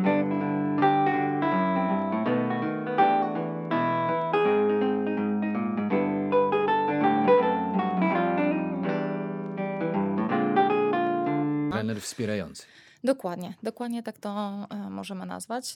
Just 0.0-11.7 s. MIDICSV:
0, 0, Header, 1, 2, 480
1, 0, Start_track
1, 0, Key_signature, 1, "major"
1, 0, Tempo, 366077
1, 52, Time_signature, 4, 2, 24, 8
1, 15355, End_track
2, 0, Start_track
2, 0, Title_t, "Hollow-body jazz guitar"
2, 0, Program_c, 0, 26
2, 50, Note_on_c, 0, 43, 63
2, 61, Note_on_c, 0, 50, 41
2, 72, Note_on_c, 0, 59, 44
2, 81, Note_on_c, 0, 62, 90
2, 261, Note_off_c, 0, 62, 0
2, 403, Note_on_c, 0, 64, 87
2, 518, Note_off_c, 0, 50, 0
2, 534, Note_on_c, 0, 50, 56
2, 1006, Note_off_c, 0, 50, 0
2, 1021, Note_on_c, 0, 50, 67
2, 1036, Note_off_c, 0, 64, 0
2, 1078, Note_on_c, 0, 67, 105
2, 1396, Note_on_c, 0, 66, 98
2, 1475, Note_off_c, 0, 50, 0
2, 1490, Note_on_c, 0, 50, 61
2, 1843, Note_off_c, 0, 67, 0
2, 1863, Note_on_c, 0, 64, 83
2, 1960, Note_off_c, 0, 43, 0
2, 1971, Note_off_c, 0, 59, 0
2, 1977, Note_off_c, 0, 50, 0
2, 1989, Note_on_c, 0, 42, 72
2, 2014, Note_off_c, 0, 66, 0
2, 2304, Note_on_c, 0, 60, 43
2, 2467, Note_off_c, 0, 42, 0
2, 2479, Note_on_c, 0, 43, 57
2, 2783, Note_on_c, 0, 45, 56
2, 2784, Note_off_c, 0, 43, 0
2, 2929, Note_off_c, 0, 60, 0
2, 2948, Note_off_c, 0, 45, 0
2, 2957, Note_on_c, 0, 47, 74
2, 2963, Note_on_c, 0, 51, 50
2, 2970, Note_off_c, 0, 64, 0
2, 2971, Note_on_c, 0, 57, 52
2, 2979, Note_on_c, 0, 59, 49
2, 3282, Note_on_c, 0, 66, 46
2, 3420, Note_off_c, 0, 51, 0
2, 3433, Note_off_c, 0, 47, 0
2, 3436, Note_on_c, 0, 51, 57
2, 3741, Note_off_c, 0, 59, 0
2, 3757, Note_on_c, 0, 59, 48
2, 3892, Note_off_c, 0, 51, 0
2, 3901, Note_off_c, 0, 57, 0
2, 3904, Note_off_c, 0, 66, 0
2, 3909, Note_on_c, 0, 67, 108
2, 3917, Note_off_c, 0, 59, 0
2, 3919, Note_on_c, 0, 40, 64
2, 3930, Note_on_c, 0, 52, 43
2, 3932, Note_on_c, 0, 57, 48
2, 3944, Note_on_c, 0, 62, 47
2, 4223, Note_off_c, 0, 67, 0
2, 4223, Note_on_c, 0, 66, 89
2, 4381, Note_off_c, 0, 52, 0
2, 4396, Note_on_c, 0, 52, 63
2, 4861, Note_off_c, 0, 66, 0
2, 4866, Note_on_c, 0, 64, 99
2, 4881, Note_on_c, 0, 47, 68
2, 5342, Note_off_c, 0, 52, 0
2, 5356, Note_off_c, 0, 47, 0
2, 5357, Note_on_c, 0, 52, 61
2, 5662, Note_off_c, 0, 64, 0
2, 5683, Note_on_c, 0, 68, 107
2, 5815, Note_off_c, 0, 52, 0
2, 5824, Note_off_c, 0, 40, 0
2, 5824, Note_off_c, 0, 57, 0
2, 5829, Note_on_c, 0, 44, 61
2, 5830, Note_off_c, 0, 62, 0
2, 5837, Note_on_c, 0, 60, 48
2, 5851, Note_on_c, 0, 63, 47
2, 6139, Note_off_c, 0, 63, 0
2, 6155, Note_on_c, 0, 63, 46
2, 6296, Note_off_c, 0, 60, 0
2, 6312, Note_on_c, 0, 60, 56
2, 6626, Note_off_c, 0, 63, 0
2, 6641, Note_on_c, 0, 63, 46
2, 6766, Note_off_c, 0, 44, 0
2, 6781, Note_on_c, 0, 44, 69
2, 7096, Note_off_c, 0, 63, 0
2, 7111, Note_on_c, 0, 63, 44
2, 7272, Note_on_c, 0, 46, 56
2, 7554, Note_off_c, 0, 44, 0
2, 7570, Note_on_c, 0, 44, 66
2, 7585, Note_off_c, 0, 46, 0
2, 7732, Note_off_c, 0, 44, 0
2, 7733, Note_off_c, 0, 60, 0
2, 7737, Note_off_c, 0, 63, 0
2, 7737, Note_on_c, 0, 43, 65
2, 7746, Note_on_c, 0, 50, 45
2, 7760, Note_on_c, 0, 59, 48
2, 7764, Note_off_c, 0, 68, 0
2, 7770, Note_on_c, 0, 64, 40
2, 8290, Note_on_c, 0, 71, 73
2, 8547, Note_off_c, 0, 71, 0
2, 8552, Note_on_c, 0, 68, 84
2, 8717, Note_off_c, 0, 68, 0
2, 8757, Note_on_c, 0, 69, 95
2, 9003, Note_off_c, 0, 50, 0
2, 9019, Note_on_c, 0, 50, 63
2, 9035, Note_off_c, 0, 64, 0
2, 9048, Note_off_c, 0, 69, 0
2, 9049, Note_on_c, 0, 62, 50
2, 9186, Note_on_c, 0, 45, 60
2, 9206, Note_off_c, 0, 62, 0
2, 9225, Note_on_c, 0, 67, 77
2, 9480, Note_off_c, 0, 43, 0
2, 9496, Note_on_c, 0, 43, 65
2, 9502, Note_off_c, 0, 45, 0
2, 9522, Note_off_c, 0, 67, 0
2, 9541, Note_on_c, 0, 71, 107
2, 9651, Note_off_c, 0, 43, 0
2, 9656, Note_on_c, 0, 42, 67
2, 9657, Note_off_c, 0, 59, 0
2, 9661, Note_off_c, 0, 50, 0
2, 9666, Note_on_c, 0, 54, 47
2, 9676, Note_on_c, 0, 57, 44
2, 9686, Note_on_c, 0, 60, 44
2, 9692, Note_off_c, 0, 71, 0
2, 9736, Note_on_c, 0, 69, 73
2, 10138, Note_off_c, 0, 42, 0
2, 10144, Note_on_c, 0, 43, 57
2, 10185, Note_off_c, 0, 69, 0
2, 10213, Note_on_c, 0, 66, 73
2, 10443, Note_off_c, 0, 43, 0
2, 10448, Note_on_c, 0, 42, 61
2, 10495, Note_off_c, 0, 66, 0
2, 10511, Note_on_c, 0, 64, 79
2, 10610, Note_off_c, 0, 54, 0
2, 10612, Note_off_c, 0, 42, 0
2, 10614, Note_off_c, 0, 57, 0
2, 10617, Note_on_c, 0, 41, 79
2, 10619, Note_off_c, 0, 60, 0
2, 10628, Note_on_c, 0, 53, 50
2, 10643, Note_on_c, 0, 55, 55
2, 10656, Note_off_c, 0, 64, 0
2, 10687, Note_on_c, 0, 65, 88
2, 10972, Note_off_c, 0, 65, 0
2, 10981, Note_on_c, 0, 62, 81
2, 11174, Note_off_c, 0, 62, 0
2, 11174, Note_on_c, 0, 63, 90
2, 11464, Note_off_c, 0, 63, 0
2, 11464, Note_on_c, 0, 61, 88
2, 11565, Note_off_c, 0, 41, 0
2, 11568, Note_off_c, 0, 53, 0
2, 11582, Note_on_c, 0, 40, 71
2, 11596, Note_on_c, 0, 52, 34
2, 11597, Note_off_c, 0, 55, 0
2, 11602, Note_on_c, 0, 55, 47
2, 11653, Note_off_c, 0, 61, 0
2, 11653, Note_on_c, 0, 62, 69
2, 12550, Note_off_c, 0, 55, 0
2, 12555, Note_on_c, 0, 55, 49
2, 12841, Note_off_c, 0, 52, 0
2, 12857, Note_on_c, 0, 52, 58
2, 13024, Note_off_c, 0, 40, 0
2, 13030, Note_on_c, 0, 43, 61
2, 13058, Note_off_c, 0, 62, 0
2, 13340, Note_off_c, 0, 43, 0
2, 13346, Note_on_c, 0, 45, 67
2, 13484, Note_off_c, 0, 52, 0
2, 13489, Note_off_c, 0, 45, 0
2, 13494, Note_on_c, 0, 46, 64
2, 13507, Note_on_c, 0, 50, 45
2, 13511, Note_off_c, 0, 55, 0
2, 13516, Note_on_c, 0, 56, 45
2, 13521, Note_on_c, 0, 60, 43
2, 13534, Note_on_c, 0, 65, 47
2, 13831, Note_off_c, 0, 65, 0
2, 13851, Note_on_c, 0, 67, 91
2, 14001, Note_off_c, 0, 67, 0
2, 14026, Note_on_c, 0, 68, 90
2, 14316, Note_off_c, 0, 68, 0
2, 14331, Note_on_c, 0, 65, 98
2, 14752, Note_off_c, 0, 50, 0
2, 14766, Note_off_c, 0, 46, 0
2, 14768, Note_on_c, 0, 50, 59
2, 14958, Note_off_c, 0, 65, 0
2, 15355, Note_off_c, 0, 50, 0
2, 15355, Note_off_c, 0, 56, 0
2, 15355, Note_off_c, 0, 60, 0
2, 15355, End_track
0, 0, End_of_file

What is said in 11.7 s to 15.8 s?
Trener wspierający. Dokładnie, dokładnie tak to e, możemy nazwać.